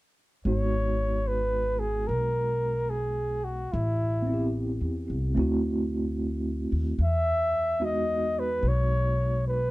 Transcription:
0.45 upright bass G#1, tine electric piano G#3 B3 D#4 F#4, flugelhorn C#5
1.27 flugelhorn B4
1.79 flugelhorn G#4
2.07 upright bass B1, flugelhorn A#4
2.90 flugelhorn G#4
3.44 flugelhorn F#4
3.73 upright bass A1, flugelhorn E4
4.22 tine electric piano B3
4.27 tine electric piano C4 E4
4.33 tine electric piano G4
4.81 upright bass E2
5.10 upright bass C2
5.35 upright bass D2, tine electric piano A3 C4 E4
5.39 tine electric piano F#4
6.72 upright bass D#2
6.99 upright bass E2
7.03 flugelhorn E5
7.80 tine electric piano G#3 B3 D#4 F#4
7.85 flugelhorn D#5
8.40 flugelhorn B4
8.63 upright bass B1
8.68 flugelhorn C#5
9.48 flugelhorn B4

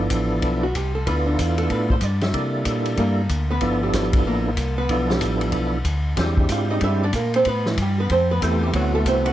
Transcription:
Already playing: tonewheel organ F3
0.00 tonewheel organ B3 D4 E4 A4
0.10 tonewheel organ A1, kick, hi-hat pedal, ride
0.42 tonewheel organ B1, kick, ride
0.63 hollow-body jazz guitar F#4
0.75 tonewheel organ C2, hollow-body jazz guitar G4, kick, hi-hat pedal, ride
0.95 hollow-body jazz guitar A4
1.06 tonewheel organ D2 B3 D4 E4 F4 A4, hollow-body jazz guitar B4, kick, ride
1.26 hollow-body jazz guitar D4
1.39 tonewheel organ E2, hollow-body jazz guitar F4, kick, hi-hat pedal, ride
1.58 hollow-body jazz guitar A4, ride
1.70 tonewheel organ A2, hollow-body jazz guitar B4, kick, ride
1.90 hollow-body jazz guitar C5, kick
2.01 tonewheel organ G2, hollow-body jazz guitar D5, kick, hi-hat pedal, ride
2.21 hollow-body jazz guitar E5, snare, ride
2.33 tonewheel organ C3 G3 A#3 D4 E4 A4, kick, ride
2.65 tonewheel organ A#2, kick, hi-hat pedal, ride
2.85 ride
2.97 tonewheel organ G2, hollow-body jazz guitar A#3 A#4, kick, ride
3.29 tonewheel organ D2, kick, hi-hat pedal, ride
3.51 hollow-body jazz guitar B3 B4
3.61 tonewheel organ G1 F3 B3 D4 E4 A4, kick, ride
3.83 hollow-body jazz guitar G3 G4
3.93 tonewheel organ G#1, kick, snare, hi-hat pedal, ride
4.13 kick, ride
4.25 tonewheel organ A1, hollow-body jazz guitar A#3 A#4, kick
4.56 tonewheel organ C2, kick, hi-hat pedal, ride
4.78 hollow-body jazz guitar B3 B4
4.88 tonewheel organ B1 F3 B3 D4 E4 A4, kick, ride
5.10 hollow-body jazz guitar G3 G4, snare
5.21 tonewheel organ A1, kick, hi-hat pedal, ride
5.41 ride
5.52 tonewheel organ B1, kick, ride
5.84 tonewheel organ D2, kick, hi-hat pedal, ride
6.16 tonewheel organ E2 G#3 C4 D4 E4 G4, kick, snare, ride
6.37 kick
6.49 tonewheel organ G#2, hollow-body jazz guitar F4 F5, kick, hi-hat pedal, ride
6.70 hollow-body jazz guitar D#4 D#5
6.81 tonewheel organ G2, hollow-body jazz guitar E4 E5, kick, ride
7.03 hollow-body jazz guitar D4 D5
7.13 tonewheel organ A#2, hollow-body jazz guitar A#3 A#4, kick, hi-hat pedal, ride
7.34 hollow-body jazz guitar C4 C5, ride
7.45 tonewheel organ A2, hollow-body jazz guitar B3 B4, kick, ride
7.66 hollow-body jazz guitar E3 E4, snare
7.77 tonewheel organ G2, kick, hi-hat pedal, ride
7.82 hollow-body jazz guitar G3 G4
8.00 hollow-body jazz guitar B3 B4
8.09 tonewheel organ F2, hollow-body jazz guitar C4 C5, kick, ride
8.31 hollow-body jazz guitar B3 B4
8.41 tonewheel organ E2 A3 B3 C4 E4 G4, hollow-body jazz guitar A3 A4, kick, hi-hat pedal, ride
8.63 hollow-body jazz guitar G3 G4
8.72 tonewheel organ D2 A3 B3 C4 E4 F#4, hollow-body jazz guitar F#3 F#4, kick, ride
8.95 hollow-body jazz guitar A3 A4
9.05 tonewheel organ C2, hollow-body jazz guitar C4 C5, kick, hi-hat pedal, ride
9.26 hollow-body jazz guitar F#4 F#5, ride

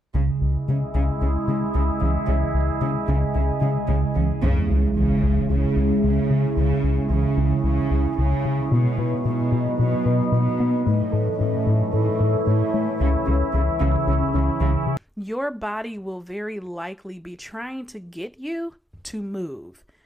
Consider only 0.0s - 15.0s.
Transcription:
0.14 analog synth bass C#2, cello section C#3, synth pluck C#3, ambient pad G#3 E4 G#4 D#5
0.41 analog synth bass C#2
0.68 analog synth bass C#3, cello section C#3, synth pluck G#3
0.95 analog synth bass C#2, cello section C#3, synth pluck C#3
1.22 analog synth bass C#2, cello section C#3, synth pluck C#4
1.48 analog synth bass C#3, cello section C#3, synth pluck G#3
1.75 analog synth bass C#2, cello section C#3, synth pluck C#3
2.02 analog synth bass C#2, cello section C#3, synth pluck E3
2.28 analog synth bass C#2, cello section C#3, synth pluck C#3
2.54 analog synth bass C#2
2.81 analog synth bass C#3, cello section C#3, synth pluck G#3
3.08 analog synth bass C#2, cello section C#3, synth pluck C#3
3.35 analog synth bass C#2, cello section C#3, synth pluck C#4
3.62 analog synth bass C#3, cello section C#3, synth pluck G#3
3.88 analog synth bass C#2, cello section C#3, synth pluck C#3
4.16 analog synth bass C#2, cello section C#3, synth pluck E3
4.42 analog synth bass C#2, cello section C#3, synth pluck C#3, ambient pad G#3 E4 G#4 C#5, sub drop
4.70 analog synth bass C#2, synth pluck C#4
4.96 analog synth bass C#2, cello section C#3, synth pluck E3
5.23 analog synth bass C#2, synth pluck C#3
5.50 analog synth bass C#2, cello section C#3, synth pluck C#4
5.76 analog synth bass C#2, synth pluck C#4
6.03 analog synth bass C#2, synth pluck C#3, cello section C#3
6.30 analog synth bass C#3
6.57 analog synth bass C#2, cello section C#3, synth pluck C#3
6.84 analog synth bass C#2, synth pluck C#4
7.10 analog synth bass C#2, cello section C#3, synth pluck E3
7.37 analog synth bass C#2, synth pluck C#3
7.64 analog synth bass C#2, cello section C#3, synth pluck C#4
7.91 analog synth bass C#2, synth pluck C#4
8.18 analog synth bass C#2, synth pluck C#3, cello section C#3
8.45 analog synth bass C#3
8.72 cello section B2, analog synth bass B2, ambient pad F#3 D#4 B4 D#5, synth pluck B3
8.98 analog synth bass B2, synth pluck B4
9.25 cello section B2, analog synth bass B2, synth pluck D#4
9.52 analog synth bass B2, synth pluck B3
9.79 cello section B2, analog synth bass B2, synth pluck B4
10.06 analog synth bass B2, synth pluck B4
10.32 analog synth bass B2, cello section B2, synth pluck B3
10.60 analog synth bass B3
10.86 analog synth bass A2, cello section A2, ambient pad E3 E4 A4 C#5, synth pluck A3
11.12 analog synth bass A2, synth pluck A4
11.39 cello section A2, analog synth bass A2, synth pluck C#4
11.66 analog synth bass A2, synth pluck A3
11.93 cello section A2, analog synth bass A2, synth pluck A4
12.19 analog synth bass A2, synth pluck A4
12.47 cello section A2, analog synth bass A2, synth pluck A3
12.74 analog synth bass A3
13.00 analog synth bass C#2, cello section C#3, synth pluck C#3, ambient pad G#4
13.26 analog synth bass C#2, cello section C#3, synth pluck C#4
13.54 analog synth bass C#2, cello section C#3, synth pluck E3
13.80 analog synth bass C#2, cello section C#3, synth pluck C#3
14.07 analog synth bass C#2, cello section C#3, synth pluck C#4
14.34 analog synth bass C#2, cello section C#3, synth pluck C#4
14.60 analog synth bass C#2, cello section C#3, synth pluck C#3
14.87 analog synth bass C#3

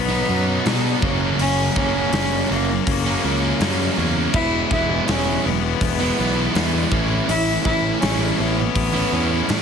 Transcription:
Already playing: fingered electric bass B1, overdriven electric guitar B2 F#3 B3, cello B3
0.08 distorted electric guitar F#3 B3 D#4
0.27 fingered electric bass F#2, distorted electric guitar B2 F#3 B3 D#4
0.47 overdriven electric guitar F#3 B3 D#4
0.65 distorted electric guitar B2 F#3 B3 D#4, fingered electric bass B2, snare, open hi-hat
0.83 distorted electric guitar F#3 B3 D#4
1.01 fingered electric bass F#1, distorted electric guitar F#2 C#3 F#3 A#3 C#4, kick
1.20 distorted electric guitar F#3 A#3 C#4
1.39 fingered electric bass F#1, distorted electric guitar F#2 C#3 F#3 A#3 C#4, cello C#4, open hi-hat
1.76 fingered electric bass F#1, distorted electric guitar C#3 F#3 A#3 C#4, cello C#4, kick, snare
1.95 distorted electric guitar F#3 A#3 C#4
2.12 fingered electric bass F#1, distorted electric guitar F#2 C#3 F#3 A#3 C#4, snare, open hi-hat
2.31 distorted electric guitar F#3 A#3 C#4
2.49 fingered electric bass F#1, overdriven electric guitar C#3 F#3 A#3 C#4, cello A#3, muted distorted electric guitar stroke
2.68 overdriven electric guitar F#3 A#3 C#4
2.87 fingered electric bass F#1, cello A#3, kick, open hi-hat
3.06 distorted electric guitar F#3 A#3 C#4
3.23 fingered electric bass C#2, distorted electric guitar C#3 F#3 A#3 C#4
3.41 overdriven electric guitar F#3 A#3 C#4
3.60 fingered electric bass F#2, distorted electric guitar F#2 C#3 F#3 A#3 C#4, snare, open hi-hat
3.79 distorted electric guitar F#3 A#3 C#4
3.97 fingered electric bass E2, distorted electric guitar C#3 F#3 A#3 C#4
4.16 distorted electric guitar F#3 A#3 C#4
4.34 fingered electric bass E1, distorted electric guitar E3 G#3 B3 E4, cello E4, kick, crash
4.71 fingered electric bass E1, distorted electric guitar E3 G#3 B3 E4, cello E4, kick, snare
4.91 distorted electric guitar G#3 B3 E4
5.08 fingered electric bass E1, distorted electric guitar E3 G#3 B3 E4, cello C#4, snare, open hi-hat
5.28 distorted electric guitar G#3 B3 E4
5.44 fingered electric bass E1, overdriven electric guitar E3 G#3 B3 E4, cello B3, muted distorted electric guitar stroke
5.63 overdriven electric guitar G#3 B3 E4
5.81 fingered electric bass E1, kick, open hi-hat
6.00 distorted electric guitar G#3 B3 E4
6.19 fingered electric bass B1, distorted electric guitar E3 G#3 B3 E4
6.35 overdriven electric guitar G#3 B3 E4
6.54 fingered electric bass E2, distorted electric guitar E3 G#3 B3 E4, snare, open hi-hat
6.73 distorted electric guitar G#3 B3 E4
6.91 fingered electric bass A1, distorted electric guitar A2 E3 A3 C#4 E4, kick
7.09 distorted electric guitar A3 C#4 E4
7.28 fingered electric bass A1, distorted electric guitar A2 E3 A3 C#4 E4, cello E4, open hi-hat
7.64 fingered electric bass A1, distorted electric guitar E3 A3 C#4 E4, cello E4, kick, snare
7.83 distorted electric guitar A3 C#4 E4
8.00 fingered electric bass A1, distorted electric guitar A2 E3 A3 C#4 E4, cello C#4, snare, open hi-hat
8.19 distorted electric guitar A3 C#4 E4
8.37 fingered electric bass A1, overdriven electric guitar E3 A3 C#4 E4, cello B3, muted distorted electric guitar stroke
8.56 overdriven electric guitar A3 C#4 E4
8.75 fingered electric bass A1, kick, open hi-hat
8.93 distorted electric guitar A3 C#4 E4
9.12 fingered electric bass E2, distorted electric guitar E3 A3 C#4 E4
9.30 overdriven electric guitar A3 C#4 E4
9.48 distorted electric guitar A2 E3 A3 C#4 E4, fingered electric bass A2, snare, open hi-hat

